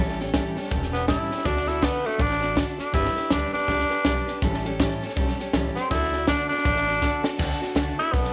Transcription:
Already playing: upright bass A1, steel-string acoustic guitar A2 E3 G3
0.00 steel-string acoustic guitar C#4 G4 A4
0.08 snare
0.19 steel-string acoustic guitar G3 C#4 G4 A4, snare
0.34 steel-string acoustic guitar A2 E3 G3 C#4 G4 A4, kick, snare, hi-hat pedal
0.56 steel-string acoustic guitar G3 C#4 G4 A4, muted upright bass stroke, snare
0.64 snare
0.70 upright bass E1, steel-string acoustic guitar G3 C#4 G4 A4, kick, snare
0.82 snare
0.93 steel-string acoustic guitar G3 C#4 G4 A4, tenor saxophone B3, snare
1.07 steel-string acoustic guitar A2 E3 G3 C#4 G4 A4, tenor saxophone E4, kick, snare, hi-hat pedal
1.30 steel-string acoustic guitar G3 C#4 G4 A4, muted upright bass stroke, snare
1.38 snare
1.44 upright bass D2, steel-string acoustic guitar D3 A3 D4 F#4 A4, tenor saxophone D4, kick, snare
1.56 snare
1.66 steel-string acoustic guitar D4 F#4 A4, tenor saxophone E4, snare
1.82 steel-string acoustic guitar D3 A3 D4 F#4 A4, tenor saxophone B3, kick, snare, hi-hat pedal
2.04 tenor saxophone A3, steel-string acoustic guitar D4 F#4 A4, muted upright bass stroke, snare
2.18 upright bass A1, steel-string acoustic guitar A3 D4 F#4 A4, tenor saxophone D4, kick, snare
2.30 snare
2.41 steel-string acoustic guitar D4 F#4 A4, snare
2.55 steel-string acoustic guitar D3 A3 D4 F#4 A4, kick, snare, hi-hat pedal
2.78 tenor saxophone D4, steel-string acoustic guitar D4 F#4 A4, muted upright bass stroke, snare
2.92 upright bass G1, steel-string acoustic guitar G3 D4 G4 B4, tenor saxophone E4, kick, snare
3.05 snare
3.14 steel-string acoustic guitar D4 G4 B4, snare
3.30 upright bass D2, steel-string acoustic guitar G3 D4 G4 B4, tenor saxophone D4, kick, snare, hi-hat pedal
3.52 tenor saxophone D4, steel-string acoustic guitar D4 G4 B4, snare
3.67 upright bass C#2, steel-string acoustic guitar G3 D4 G4 B4, kick, snare
3.79 snare
3.89 steel-string acoustic guitar D4 G4 B4, muted upright bass stroke, snare
4.05 upright bass B1, steel-string acoustic guitar G3 D4 G4 B4, kick, snare, hi-hat pedal
4.26 steel-string acoustic guitar D4 G4 B4, snare
4.42 upright bass A1, steel-string acoustic guitar A2 E3 G3 C#4 G4 A4, kick, snare
4.53 snare
4.64 steel-string acoustic guitar G3 C#4 G4 A4, snare
4.80 steel-string acoustic guitar A2 E3 G3 C#4 G4 A4, kick, snare, hi-hat pedal
5.01 steel-string acoustic guitar G3 C#4 G4 A4, muted upright bass stroke, snare
5.09 snare
5.16 upright bass B1, steel-string acoustic guitar G3 C#4 G4 A4, kick, snare
5.28 snare
5.39 steel-string acoustic guitar G3 C#4 G4 A4, snare
5.53 upright bass C#2, steel-string acoustic guitar A2 E3 G3 C#4 G4 A4, kick, snare, hi-hat pedal
5.75 steel-string acoustic guitar G3 C#4 G4 A4, tenor saxophone C4, snare
5.90 upright bass D2, steel-string acoustic guitar D3 A3 D4 F#4 A4, tenor saxophone E4, kick, snare
6.03 snare
6.13 steel-string acoustic guitar F#4 A4, snare
6.17 steel-string acoustic guitar D4
6.27 steel-string acoustic guitar D3 A3 D4 F#4 A4, tenor saxophone D4, kick, snare, hi-hat pedal
6.49 tenor saxophone D4, steel-string acoustic guitar F#4 A4, muted upright bass stroke, snare
6.53 steel-string acoustic guitar D4
6.58 snare
6.65 upright bass A1, steel-string acoustic guitar A3 D4 F#4 A4, kick, snare
6.76 snare
6.87 steel-string acoustic guitar D4 F#4 A4, snare
7.01 steel-string acoustic guitar D3 A3 D4 F#4 A4, kick, snare, hi-hat pedal
7.23 steel-string acoustic guitar D4 F#4 A4, muted upright bass stroke, snare
7.38 upright bass D2, steel-string acoustic guitar D3 A3 D4 F#4 A4, kick, snare, crash
7.50 snare
7.59 steel-string acoustic guitar D4 F#4 A4, muted upright bass stroke, snare
7.75 upright bass C#2, steel-string acoustic guitar D3 A3 D4 F#4 A4, snare, hi-hat pedal
7.97 steel-string acoustic guitar D4 F#4 A4, tenor saxophone E4, muted upright bass stroke, snare
8.12 upright bass B1, steel-string acoustic guitar A3 D4 F#4 A4, tenor saxophone B3, kick, snare
8.24 snare

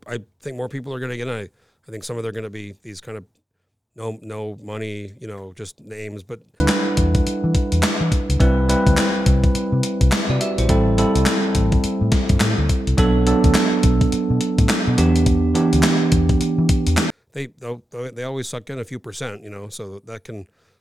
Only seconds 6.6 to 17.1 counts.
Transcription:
Already playing: tine electric piano G3 D4 E4 B4
6.68 snare, clap, closed hi-hat
6.97 fingered electric bass E2, kick, closed hi-hat
7.15 kick, closed hi-hat
7.27 muted fingered electric bass stroke, closed hi-hat
7.44 fingered electric bass E3
7.55 kick, closed hi-hat
7.72 fingered electric bass E2, closed hi-hat
7.83 snare, clap, closed hi-hat
8.01 fingered electric bass E3
8.12 kick, closed hi-hat
8.29 fingered electric bass C#2, closed hi-hat
8.40 fingered electric bass C2, tine electric piano G3 C4 E4 B4, kick, closed hi-hat
8.69 tine electric piano G3 C4 E4 B4, closed hi-hat
8.87 fingered electric bass D2, kick, closed hi-hat
8.97 snare, clap, closed hi-hat
9.26 fingered electric bass C2, kick, closed hi-hat
9.44 kick, closed hi-hat
9.55 muted fingered electric bass stroke, closed hi-hat
9.72 fingered electric bass C3
9.83 closed hi-hat
10.01 fingered electric bass C2, kick, closed hi-hat
10.12 snare, clap, closed hi-hat
10.29 fingered electric bass C3, tine electric piano F#4 D5
10.41 tine electric piano G4 E5, closed hi-hat
10.58 fingered electric bass A#1, tine electric piano E4 C5, closed hi-hat
10.69 fingered electric bass A1, tine electric piano G3 C4 E4 A4, kick, closed hi-hat
10.98 tine electric piano G3 C4 E4 A4, closed hi-hat
11.15 fingered electric bass C2, closed hi-hat
11.26 snare, clap, closed hi-hat
11.55 fingered electric bass A1, kick, closed hi-hat
11.72 kick, closed hi-hat
11.84 muted fingered electric bass stroke, closed hi-hat
12.01 fingered electric bass A2
12.12 kick, snare, closed hi-hat
12.29 fingered electric bass G2, kick, closed hi-hat
12.40 fingered electric bass A2, snare, clap, closed hi-hat
12.58 fingered electric bass D2
12.69 kick, closed hi-hat
12.87 fingered electric bass C2, closed hi-hat
12.98 fingered electric bass B1, tine electric piano F#3 B3 D4 A4, kick, closed hi-hat
13.26 tine electric piano F#3 B3 D4 A4, closed hi-hat
13.44 fingered electric bass D2, kick, closed hi-hat
13.55 snare, clap, closed hi-hat
13.83 fingered electric bass B1, kick, closed hi-hat
14.01 kick, closed hi-hat
14.12 muted fingered electric bass stroke, closed hi-hat
14.30 fingered electric bass B2
14.41 closed hi-hat
14.58 fingered electric bass A2, kick, closed hi-hat
14.69 snare, clap, closed hi-hat
14.87 fingered electric bass B2
14.98 fingered electric bass E2, tine electric piano E3 B3 D4 G4, closed hi-hat
15.16 closed hi-hat
15.26 kick, closed hi-hat
15.55 tine electric piano E3 B3 D4 G4, closed hi-hat
15.73 fingered electric bass D2, closed hi-hat
15.83 snare, clap, closed hi-hat
16.12 fingered electric bass E2, kick, closed hi-hat
16.29 kick, closed hi-hat
16.41 muted fingered electric bass stroke, closed hi-hat
16.58 fingered electric bass E3
16.69 kick, closed hi-hat
16.87 fingered electric bass E2, closed hi-hat
16.97 snare, clap, closed hi-hat

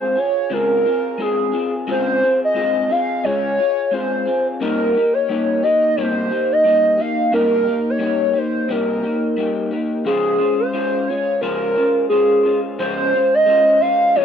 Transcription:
Already playing: clean electric guitar G#3 C4 F4 G#4, soft synth lead C5
0.15 clean electric guitar F4 G#4, soft synth lead C#5
0.50 clean electric guitar C#3 G#3 C4 F4 G#4, soft synth lead A#4
0.84 clean electric guitar C4 F4 G#4
1.18 clean electric guitar G#3 C4 F4 G#4, soft synth lead G#4
1.52 clean electric guitar C4 F4 G#4
1.87 clean electric guitar C#3 G#3 C4 F4 G#4, soft synth lead C5
2.22 clean electric guitar C4 F4 G#4
2.44 soft synth lead D#5
2.54 clean electric guitar G#3 C4 F4 G#4
2.89 clean electric guitar C4 F4 G#4, soft synth lead F5
3.24 clean electric guitar C#3 G#3 F4 G#4, soft synth lead C#5
3.58 clean electric guitar F4 G#4
3.91 clean electric guitar G#3 C4 F4 G#4, soft synth lead C5
4.25 clean electric guitar C4 F4 G#4
4.60 clean electric guitar C3 G3 A#3 D#4 G4, soft synth lead A#4
4.95 clean electric guitar A#3 D#4 G4
5.14 soft synth lead C#5
5.29 clean electric guitar G3 A#3 D#4 G4
5.63 clean electric guitar A#3 D#4 G4, soft synth lead D#5
5.96 clean electric guitar C3 G3 A#3 D#4 G4, soft synth lead C5
6.29 clean electric guitar A#3 D#4 G4
6.52 soft synth lead D#5
6.64 clean electric guitar G3 A#3 D#4 G4
6.97 clean electric guitar A#3 D#4 G4, soft synth lead F5
7.32 clean electric guitar C3 G3 A#3 D#4 G4, soft synth lead A#4
7.66 clean electric guitar A#3 D#4 G4
7.90 soft synth lead C#5
7.99 clean electric guitar G3 A#3 D#4 G4
8.33 clean electric guitar A#3 D#4 G4
8.38 soft synth lead C5
8.68 clean electric guitar C3 G3 A#3 D#4 G4, soft synth lead A#4
9.02 clean electric guitar A#3 D#4 G4
9.37 clean electric guitar G3 A#3 D#4 G4
9.71 clean electric guitar A#3 D#4 G4
10.05 clean electric guitar C#3 F3 G#3 C#4 F4 C5, soft synth lead G#4
10.38 clean electric guitar G#3 C#4 F4 C5
10.60 soft synth lead C5
10.73 clean electric guitar G#3 C#4 F4 C5
11.08 clean electric guitar G#3 C#4 F4, soft synth lead C#5
11.41 clean electric guitar C#3 F3 G#3 C#4 F4 C5, soft synth lead A#4
11.76 clean electric guitar G#3 C#4 F4 C5
12.09 clean electric guitar G#3 C#4 F4 C5, soft synth lead G#4
12.43 clean electric guitar G#3 C#4 F4 C5
12.79 clean electric guitar C#3 F3 G#3 C#4 F4 C5, soft synth lead C5
13.13 clean electric guitar G#3 C#4 F4 C5
13.34 soft synth lead D#5
13.46 clean electric guitar G#3 C#4 F4 C5
13.81 clean electric guitar G#3 C#4 F4 C5, soft synth lead F5
14.15 clean electric guitar C#3 F3 G#3 C#4 F4, soft synth lead C#5

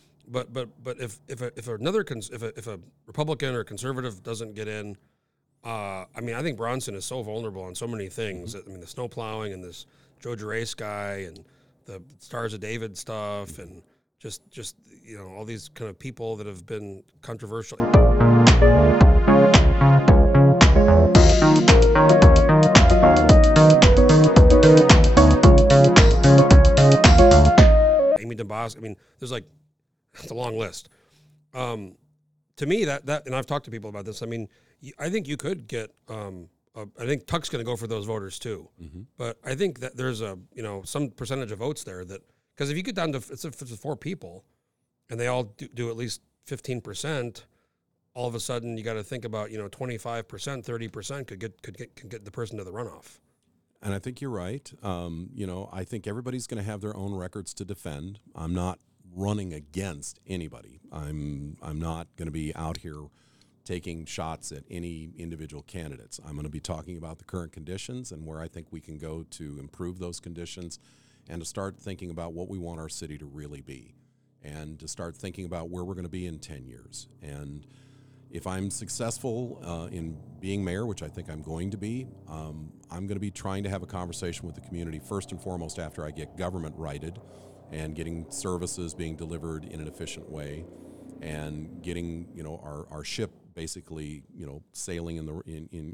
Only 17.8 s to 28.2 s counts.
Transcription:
Already playing: analog synth pad D3 G#3 A#3 F4
17.93 analog synth bass A#1, synth stab A#3 G#4 D5, kick
18.20 analog synth bass A#2
18.47 analog synth bass A#1, kick, snare, clap
18.61 synth stab A#3 G#4 D5
18.74 analog synth bass D2
19.01 analog synth bass C#2, analog synth pad C#3 F3, kick
19.27 analog synth bass C#3, synth stab G#3 F4 C#5
19.54 analog synth bass C#2, kick, snare, clap
19.81 analog synth bass C#3
20.07 analog synth bass C#2, synth stab G#3 F4 C#5, kick
20.35 analog synth bass C#3
20.61 analog synth bass C#2, kick, snare, clap
20.75 synth stab G#3 F4 C#5
20.88 analog synth bass E2
21.15 analog synth bass D#2, analog synth pad D#3 F#3 A#3 F4, synth stab F#3 F4 D#5, kick, closed hi-hat, crash
21.29 closed hi-hat
21.42 analog synth bass D#3
21.56 closed hi-hat
21.68 analog synth bass A#1, soft synth lead A#4, kick, snare, clap, closed hi-hat
21.82 closed hi-hat
21.95 analog synth bass D#3, soft synth lead C#5
22.09 synth stab F#3 F4 D#5, closed hi-hat
22.22 analog synth bass D#2, kick, closed hi-hat
22.36 closed hi-hat
22.49 analog synth bass D#3, soft synth lead D#5
22.63 closed hi-hat
22.75 analog synth bass E2, soft synth lead F5, kick, snare, clap, closed hi-hat
22.90 synth stab F#3 F4 D#5, closed hi-hat
23.02 analog synth bass D#2, analog synth pad C#3 B3 D#4, synth stab B3 D#4 C#5, soft synth lead F5
23.17 closed hi-hat
23.29 soft synth lead D#5, kick, closed hi-hat
23.44 closed hi-hat
23.56 analog synth bass D#3, soft synth lead D#5, open hi-hat
23.70 closed hi-hat
23.82 analog synth bass F#1, soft synth lead B4, kick, snare, clap, closed hi-hat
23.97 synth stab B3 D#4 C#5, closed hi-hat
24.09 analog synth bass D#3, soft synth lead A#4, open hi-hat
24.24 closed hi-hat
24.36 analog synth bass D#2, soft synth lead B4, kick, closed hi-hat
24.50 synth stab B3 D#4 C#5, closed hi-hat
24.63 analog synth bass D#3, open hi-hat
24.77 closed hi-hat
24.90 analog synth bass D#2, kick, snare, clap, closed hi-hat
25.04 closed hi-hat
25.16 analog synth bass D2, synth stab B3 D#4 C#5, open hi-hat
25.31 closed hi-hat
25.43 analog synth bass C#2, analog synth pad C#3 F3 G#3 F4, synth stab G#3 F4 C#5, kick, closed hi-hat
25.58 closed hi-hat
25.70 analog synth bass C#3, open hi-hat
25.84 closed hi-hat
25.96 analog synth bass G#1, soft synth lead A#4, kick, snare, clap, closed hi-hat, tambourine
26.11 closed hi-hat
26.24 analog synth bass C#3, soft synth lead C#5, open hi-hat
26.38 synth stab G#3 F4 C#5, closed hi-hat
26.51 analog synth bass C#2, kick, closed hi-hat
26.65 closed hi-hat
26.77 analog synth bass C#3, soft synth lead D#5, open hi-hat
26.92 closed hi-hat
27.04 analog synth bass D#2, soft synth lead F5, kick, snare, clap, closed hi-hat, tambourine
27.18 synth stab G#3 F4 C#5, closed hi-hat
27.31 analog synth bass D2, soft synth lead F5, open hi-hat
27.45 soft synth lead F5, closed hi-hat
27.58 soft synth lead D#5, kick, snare
27.99 soft synth lead C#5
28.11 soft synth lead D#5

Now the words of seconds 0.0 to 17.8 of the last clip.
But but but if if a, if another cons- if a, if a Republican or conservative doesn't get in, uh, I mean, I think Bronson is so vulnerable on so many things. Mm-hmm. I mean, the snow plowing and this Joe Gerace guy and the Stars of David stuff and just just you know all these kind of people that have been controversial.